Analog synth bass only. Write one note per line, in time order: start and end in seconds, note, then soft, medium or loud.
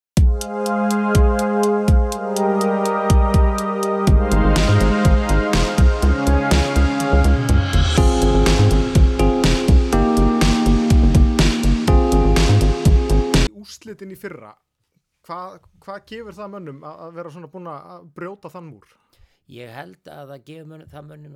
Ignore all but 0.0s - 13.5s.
4.07 4.17 G#1 loud
4.32 4.41 G#1 loud
4.44 4.53 G#1 medium
4.56 4.65 G#1 loud
4.68 4.78 G#2 medium
4.80 4.90 G#1 loud
5.05 5.14 G#1 loud
5.29 5.39 G#1 loud
5.54 5.63 F1 medium
5.78 5.87 C2 medium
6.02 6.12 C#2 loud
6.27 6.36 C#2 medium
6.51 6.61 C#2 loud
6.76 6.85 C#2 loud
7.12 7.22 C#2 medium
7.24 7.34 C#2 loud
7.49 7.58 C#2 medium
7.73 7.82 G1 medium
7.98 8.07 G#1 loud
8.22 8.31 G#1 loud
8.34 8.43 G#1 loud
8.46 8.56 G#1 medium
8.58 8.68 G#2 loud
8.71 8.80 G#1 loud
8.95 9.04 G#1 medium
9.19 9.29 G#1 loud
9.44 9.53 F1 loud
9.68 9.78 C2 medium
9.93 10.02 G1 loud
10.17 10.26 G1 medium
10.41 10.51 G1 loud
10.66 10.75 G1 loud
11.02 11.12 G1 loud
11.15 11.24 G1 loud
11.39 11.48 G1 loud
11.63 11.73 G1 medium
11.88 11.97 G#1 loud
12.12 12.21 G#1 loud
12.24 12.34 G#1 medium
12.36 12.46 G#1 loud
12.49 12.58 G#2 loud
12.61 12.70 G#1 loud
12.85 12.95 G#1 loud
13.10 13.19 G#1 loud
13.34 13.43 F1 loud